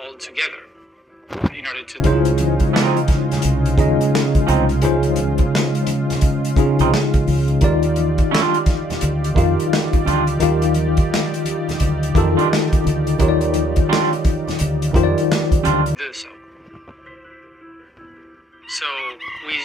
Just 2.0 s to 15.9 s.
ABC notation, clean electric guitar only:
X:1
M:4/4
L:1/16
Q:"Swing 16ths" 1/4=86
K:Ebdor
V:1 name="Clean electric guitar"
z4 [F,CE] z8 z [F,CE] z | z8 z3 [F,CE] z4 | z4 [=G,=DF] z8 z [G,DF] z | z8 z3 [=G,=DF] z4 |
z4 [=G,=DF] z8 z [G,DF] z |]